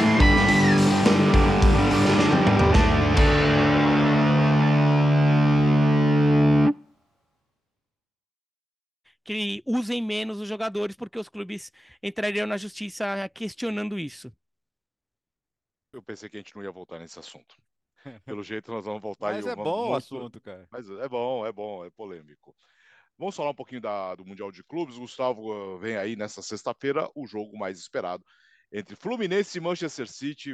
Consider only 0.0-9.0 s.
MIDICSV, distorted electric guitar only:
0, 0, Header, 1, 2, 480
1, 0, Start_track
1, 0, Tempo, 567644
1, 410, Time_signature, 4, 2, 24, 8
1, 7646, End_track
2, 0, Start_track
2, 0, Title_t, "Distorted electric guitar"
2, 0, Program_c, 0, 30
2, 0, Note_on_c, 0, 45, 85
2, 26, Note_on_c, 0, 57, 64
2, 64, Note_on_c, 0, 52, 50
2, 144, Note_off_c, 0, 57, 0
2, 145, Note_on_c, 0, 43, 99
2, 146, Note_off_c, 0, 45, 0
2, 163, Note_off_c, 0, 52, 0
2, 167, Note_on_c, 0, 50, 99
2, 179, Note_on_c, 0, 55, 113
2, 281, Note_off_c, 0, 55, 0
2, 291, Note_on_c, 0, 55, 72
2, 317, Note_off_c, 0, 50, 0
2, 327, Note_on_c, 0, 50, 58
2, 393, Note_off_c, 0, 43, 0
2, 403, Note_on_c, 0, 43, 85
2, 405, Note_off_c, 0, 50, 0
2, 415, Note_on_c, 0, 50, 95
2, 427, Note_off_c, 0, 55, 0
2, 437, Note_on_c, 0, 55, 99
2, 737, Note_off_c, 0, 55, 0
2, 747, Note_on_c, 0, 55, 70
2, 770, Note_off_c, 0, 50, 0
2, 780, Note_on_c, 0, 50, 52
2, 855, Note_off_c, 0, 43, 0
2, 865, Note_on_c, 0, 43, 76
2, 878, Note_off_c, 0, 50, 0
2, 888, Note_on_c, 0, 50, 99
2, 903, Note_off_c, 0, 55, 0
2, 913, Note_on_c, 0, 55, 95
2, 1092, Note_off_c, 0, 43, 0
2, 1102, Note_on_c, 0, 43, 67
2, 1108, Note_off_c, 0, 50, 0
2, 1118, Note_on_c, 0, 50, 71
2, 1126, Note_off_c, 0, 55, 0
2, 1136, Note_on_c, 0, 55, 73
2, 1217, Note_off_c, 0, 55, 0
2, 1227, Note_on_c, 0, 55, 63
2, 1258, Note_off_c, 0, 50, 0
2, 1268, Note_on_c, 0, 50, 57
2, 1466, Note_off_c, 0, 55, 0
2, 1475, Note_off_c, 0, 43, 0
2, 1477, Note_on_c, 0, 55, 62
2, 1497, Note_off_c, 0, 50, 0
2, 1507, Note_on_c, 0, 50, 56
2, 1584, Note_on_c, 0, 43, 66
2, 1604, Note_off_c, 0, 50, 0
2, 1614, Note_on_c, 0, 50, 67
2, 1615, Note_off_c, 0, 55, 0
2, 1625, Note_on_c, 0, 55, 80
2, 1689, Note_off_c, 0, 55, 0
2, 1699, Note_on_c, 0, 55, 64
2, 1736, Note_off_c, 0, 50, 0
2, 1746, Note_on_c, 0, 50, 57
2, 1797, Note_off_c, 0, 43, 0
2, 1808, Note_on_c, 0, 43, 80
2, 1820, Note_off_c, 0, 50, 0
2, 1830, Note_on_c, 0, 50, 86
2, 1831, Note_off_c, 0, 55, 0
2, 1842, Note_on_c, 0, 55, 84
2, 1926, Note_off_c, 0, 55, 0
2, 1936, Note_on_c, 0, 55, 67
2, 1963, Note_off_c, 0, 50, 0
2, 1973, Note_on_c, 0, 50, 51
2, 2042, Note_off_c, 0, 43, 0
2, 2052, Note_on_c, 0, 43, 78
2, 2065, Note_off_c, 0, 50, 0
2, 2075, Note_on_c, 0, 50, 68
2, 2080, Note_off_c, 0, 55, 0
2, 2090, Note_on_c, 0, 55, 85
2, 2160, Note_off_c, 0, 55, 0
2, 2171, Note_on_c, 0, 55, 63
2, 2193, Note_off_c, 0, 50, 0
2, 2203, Note_on_c, 0, 50, 55
2, 2283, Note_off_c, 0, 50, 0
2, 2293, Note_on_c, 0, 50, 81
2, 2295, Note_off_c, 0, 55, 0
2, 2296, Note_off_c, 0, 43, 0
2, 2309, Note_on_c, 0, 57, 81
2, 2327, Note_on_c, 0, 62, 105
2, 2650, Note_off_c, 0, 50, 0
2, 2653, Note_on_c, 0, 50, 81
2, 2663, Note_off_c, 0, 57, 0
2, 2667, Note_on_c, 0, 57, 92
2, 2680, Note_off_c, 0, 62, 0
2, 2684, Note_on_c, 0, 62, 105
2, 5613, Note_off_c, 0, 50, 0
2, 5626, Note_off_c, 0, 57, 0
2, 5643, Note_off_c, 0, 62, 0
2, 7646, End_track
0, 0, End_of_file